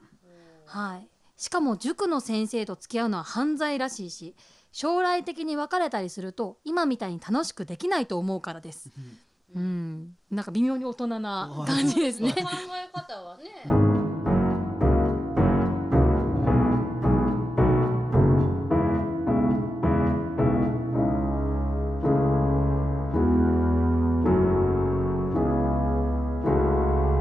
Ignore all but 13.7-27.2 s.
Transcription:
13.70 grand piano G#1 G#2 E3 B3 C#4 G#4, double bass G#1
14.26 double bass F#1, grand piano F#2 E3 F#3 A#3 C#4 F#4
14.81 grand piano C#2 C#3 E3 A#3 C#4 F#4, double bass C#2
15.37 double bass F#1, grand piano F#2 E3 F#3 A#3 C#4 F#4
15.92 double bass C#2, grand piano C#2 C#3 E3 A#3 C#4 F#4
16.20 double bass A1
16.27 grand piano G#1
16.33 grand piano A1
16.42 grand piano A#1
16.47 grand piano B1 B2 E3 G#3 B3 G#4, double bass B1
17.03 double bass B1, grand piano B1 B2 E3 G#3 B3 G#4
17.57 grand piano B1 B2 D#3 A3 B3 F#4, double bass B1
18.13 double bass F#1, grand piano F#1 F#2 D#3 A3 B3 F#4
18.70 grand piano E2 C#3 E3 G#3 B3 E4
19.27 grand piano B1 B2 C#3 G#3 B3 E4
19.83 grand piano E2 C#3 E3 G#3 B3 E4
20.38 grand piano B1 B2 C#3 G#3 B3 E4
20.93 double bass C#2, grand piano C#2 C#3 G#3 C#4 D#4
20.97 grand piano E4
22.03 grand piano C#2 C#3 E3 A3 C#4, double bass C#2
22.07 grand piano G#4
23.13 double bass E2, grand piano E2 E3 G#3 B3 F#4
24.24 double bass F#1, grand piano F#2 E3 F#3 A3 C#4 F#4
25.34 grand piano C#2 C#3 E3 B3 C#4 G#4, double bass C#2
26.44 grand piano C#2 C#3 E3 A3 C#4 F#4, double bass C#2

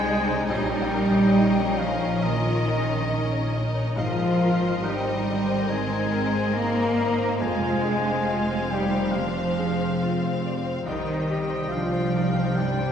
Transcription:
Already playing: double bass section C2, grand piano G2 D4 G4 C5 D5, cello section G#3, french horn section G#3, violin section C4 D5 G5, viola section D#4, flute G#5, oboe G#5
0.06 grand piano D5
0.28 grand piano C5
0.48 grand piano A#1, double bass section A#1, french horn section G3, cello section G3, violin section C#4 A#4 D#5, flute G5, oboe G5
0.65 flute G5 A#5
0.71 grand piano C#5
0.82 flute F5 G5
0.94 grand piano A#4
1.15 grand piano C#5
1.38 grand piano D#4
1.59 grand piano C#5
1.78 cello section F3, flute F5, oboe F5
1.82 french horn section F3, grand piano D#5
2.03 grand piano C#5
2.22 grand piano A#2, cello section D#3, french horn section D#3, viola section F4, flute D#5, oboe D#5
2.46 grand piano C#5
2.68 viola section D#4, grand piano A#4
2.89 grand piano C#5
3.10 viola section C#4, grand piano D#4
3.32 grand piano C#5
3.53 viola section D#4, grand piano D#5
3.75 grand piano C#5
3.96 double bass section G#1, grand piano G#2, french horn section F3, cello section F3, violin section C4 A#4 D#5, viola section F4, flute F5, oboe F5
4.18 grand piano C5
4.41 grand piano A#4
4.61 grand piano C5
4.83 cello section G3, french horn section G3, grand piano D#4, viola section D#4, flute G5, oboe G5
5.04 grand piano C5
5.26 viola section D3, grand piano D5
5.47 grand piano C5
5.68 grand piano D#3, cello section G#3, french horn section G#3, viola section C4, oboe G#5, flute A#5
5.72 flute G#5
5.90 grand piano C5
6.11 viola section C4, grand piano A#4
6.32 grand piano C5
6.54 french horn section A#3, cello section A#3, grand piano D#4, viola section D#4, flute A#5, oboe A#5
6.72 flute C6
6.76 grand piano C5, flute A#5
6.89 flute G#5
6.93 grand piano D5, flute A#5
6.98 viola section D#4
7.17 grand piano C5
7.40 double bass section F1, grand piano F2, cello section G#3, french horn section G#3, violin section C4 C5 F5, viola section F4, oboe G#5, flute G#5
7.61 grand piano C5
7.84 viola section D4, grand piano G#4
8.05 grand piano C5
8.28 viola section C4, grand piano F4
8.51 grand piano C5
8.71 cello section G3, french horn section G3, viola section D#4, grand piano D5, oboe G5, flute G5
8.94 grand piano C5
9.12 grand piano C3, cello section F3, french horn section F3, viola section D4, oboe F5, flute F5
9.38 grand piano C5
9.59 grand piano G#4
9.81 grand piano C5
10.00 viola section C4, grand piano F4
10.24 grand piano C5
10.46 grand piano D5
10.66 grand piano C5
10.84 double bass section C2, grand piano C2, french horn section D#3, cello section D#3, violin section C4 D5 G5, viola section D#4, oboe D#5, flute F5
10.89 flute D#5
11.08 grand piano C5
11.28 viola section G4, grand piano G4
11.49 grand piano C5
11.69 french horn section F3, cello section F3, grand piano D4, viola section F4, flute F5, oboe F5
11.92 grand piano C5
12.14 viola section D#4, grand piano D5
12.36 grand piano C5
12.55 grand piano G2, cello section G3, french horn section G3, viola section D4, oboe G5, flute G5
12.78 grand piano C5

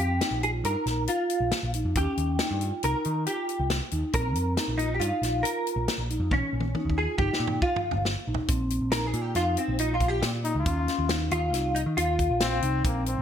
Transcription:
Already playing: vibraphone C4
0.00 picked electric bass F2, hollow-body jazz guitar G4
0.21 vibraphone D#4, snare, closed hi-hat
0.31 picked electric bass A#1
0.43 vibraphone F4, hollow-body jazz guitar G#4, closed hi-hat
0.64 picked electric bass G2, vibraphone D#4, hollow-body jazz guitar A#4, closed hi-hat
0.86 picked electric bass A#1, snare, closed hi-hat
1.08 vibraphone F4, hollow-body jazz guitar F4, closed hi-hat
1.30 closed hi-hat
1.40 picked electric bass A#1
1.52 snare, closed hi-hat
1.63 picked electric bass A#1
1.74 vibraphone D#4, closed hi-hat
1.85 picked electric bass F2
1.95 picked electric bass D#2, vibraphone C#4, hollow-body jazz guitar G4, kick, closed hi-hat
2.18 picked electric bass D#2, closed hi-hat
2.39 vibraphone D#4, snare, closed hi-hat
2.51 picked electric bass G2
2.61 vibraphone F4, closed hi-hat
2.83 picked electric bass C2, vibraphone D#4, hollow-body jazz guitar A#4, closed hi-hat
3.05 picked electric bass D#3, closed hi-hat
3.27 vibraphone F4, hollow-body jazz guitar G4, closed hi-hat
3.49 closed hi-hat
3.59 picked electric bass C2
3.70 snare, closed hi-hat
3.91 picked electric bass D#2, vibraphone D#4, closed hi-hat
4.13 picked electric bass A#1, vibraphone C4, hollow-body jazz guitar A#4, kick, closed hi-hat
4.36 picked electric bass F2, closed hi-hat
4.57 vibraphone D#4, snare, closed hi-hat
4.68 picked electric bass A#1
4.78 hollow-body jazz guitar D#4, vibraphone F4, closed hi-hat
4.94 hollow-body jazz guitar G4
5.00 picked electric bass G2, vibraphone D#4, hollow-body jazz guitar F4, closed hi-hat
5.22 picked electric bass A#1, snare, closed hi-hat
5.43 vibraphone F4, hollow-body jazz guitar A#4, closed hi-hat
5.67 closed hi-hat
5.76 picked electric bass A#1
5.88 snare, closed hi-hat
5.98 picked electric bass A#1
6.10 vibraphone D#4, closed hi-hat
6.20 picked electric bass F2
6.31 picked electric bass A#1, vibraphone C#4, hollow-body jazz guitar C#4, kick, high tom
6.53 picked electric bass A#1
6.60 high tom
6.75 vibraphone D#4, high tom
6.85 picked electric bass D#2
6.90 kick
6.97 vibraphone F4, hollow-body jazz guitar G#4
7.18 picked electric bass G1, vibraphone D#4, hollow-body jazz guitar G4, kick, mid tom
7.33 snare
7.40 picked electric bass A#2
7.47 mid tom
7.62 hollow-body jazz guitar F4, vibraphone F4, kick
7.76 mid tom
7.91 picked electric bass G1, floor tom
8.05 snare
8.27 picked electric bass A#1, vibraphone D#4
8.34 floor tom
8.48 picked electric bass A#1, vibraphone C4, kick, closed hi-hat
8.70 closed hi-hat
8.81 picked electric bass A#1
8.92 vibraphone D#4, hollow-body jazz guitar A#4, snare, closed hi-hat
9.07 hollow-body jazz guitar G#4
9.13 picked electric bass A#2, vibraphone F4, closed hi-hat
9.21 hollow-body jazz guitar G4
9.35 picked electric bass F2, vibraphone D#4, hollow-body jazz guitar F4, snare, closed hi-hat
9.57 hollow-body jazz guitar C4, closed hi-hat
9.68 picked electric bass A#1
9.79 hollow-body jazz guitar D#4, vibraphone F4, closed hi-hat
9.94 hollow-body jazz guitar F4
10.00 picked electric bass A#1, kick, closed hi-hat
10.08 hollow-body jazz guitar G4
10.22 picked electric bass A#2, snare, closed hi-hat
10.44 trombone D#4, vibraphone D#4, closed hi-hat
10.55 picked electric bass C#2
10.59 trombone F4
10.66 picked electric bass D#2, vibraphone C#4, kick, closed hi-hat
10.88 snare, closed hi-hat
10.99 picked electric bass D#2
11.09 vibraphone D#4, snare, closed hi-hat
11.31 picked electric bass D#2, vibraphone F4, hollow-body jazz guitar F4, closed hi-hat
11.52 picked electric bass C2, vibraphone D#4, snare, closed hi-hat
11.75 hollow-body jazz guitar D#4, closed hi-hat
11.86 picked electric bass D#3
11.97 picked electric bass D#2, hollow-body jazz guitar F4, vibraphone F4, closed hi-hat
12.19 kick, closed hi-hat
12.30 picked electric bass A#1
12.41 trombone C4, snare, closed hi-hat
12.62 picked electric bass C2, vibraphone D#4, closed hi-hat
12.84 picked electric bass A#1, trombone A#3, vibraphone C4, kick, closed hi-hat
13.06 trombone C4, closed hi-hat
13.18 picked electric bass A#1

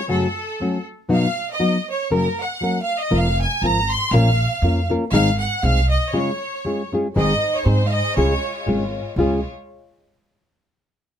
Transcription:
0.08 nylon-string guitar F#2 C#3 F#3 A3 C#4 F#4, violin section A4
0.60 nylon-string guitar F#3 A3 C#4 F#4
1.09 nylon-string guitar B2 F#3 B3 D#4 F#4, violin section F5
1.51 violin section D#5
1.60 nylon-string guitar F#3 B3 D#4 F#4
1.90 violin section C#5
2.10 nylon-string guitar F#2 C#3 F#3 A#3 C#4 A#4, violin section A#4
2.41 violin section F#5
2.61 nylon-string guitar F#3 A#3 C#4 A#4
2.82 violin section F5
2.99 violin section D#5
3.11 upright bass F1, nylon-string guitar F3 C4 F4 A#4
3.16 violin section F5
3.41 violin section G#5
3.62 upright bass G#1, nylon-string guitar F3 C4 F4 A#4, violin section A#5
3.90 violin section C6
4.11 upright bass A#1, nylon-string guitar A#2 F3 A#3 C#4 F4 A#4, violin section F5
4.62 upright bass F2, nylon-string guitar A#3 C#4 F4 A#4
4.90 nylon-string guitar A#3 C#4 F4 A#4
5.12 upright bass G#1, nylon-string guitar G#2 D#3 G#3 C4 D#4 G#4, violin section F5
5.39 violin section F#5
5.63 upright bass C2, nylon-string guitar G#3 C4 D#4 G#4, violin section F5
5.90 violin section D#5
6.13 nylon-string guitar C#3 G#3 C#4 F4 G#4, violin section C#5
6.65 nylon-string guitar G#3 C#4 F4 G#4
6.92 nylon-string guitar G#3 C#4 F4 G#4
7.16 upright bass G#1, nylon-string guitar G#2 D#3 G#3 C4 D#4 G#4, violin section G#3 D#4 C5 D#5
7.56 violin section C#5
7.65 upright bass G#2, nylon-string guitar G#3 C4 D#4 G#4, violin section C5
7.86 violin section F5
7.92 violin section D#5
8.16 upright bass C#2, nylon-string guitar C#3 G#3 C#4 F4 G#4, violin section F4 C#5
8.66 upright bass G#1, nylon-string guitar G#3 C#4 F4 G#4
9.16 upright bass C#2, nylon-string guitar C#3 G#3 C#4 F4 G#4, violin section G#3 F4 C#5

